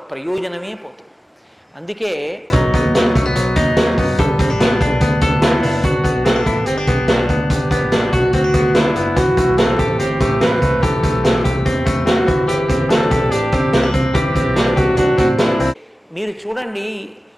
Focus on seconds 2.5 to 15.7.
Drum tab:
HH |xxxxxxxo|xxxxxxxo|xxxxxxxx|xxxxxxxx|
SD |--o---o-|--o---o-|--o---o-|--o---o-|
BD |oo-o-o-o|oo-ooo--|oo-o-o-o|oo-ooo--|

HH |xxxxxxxx|xxxxxxxx|xxxxxxxx|xxxxxxxo|
SD |--o---o-|--o---o-|--o---o-|--o---o-|
BD |oo-o-o-o|oo-ooo-o|-o-o-o-o|oo-ooo--|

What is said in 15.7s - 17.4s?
మీరు చూడండి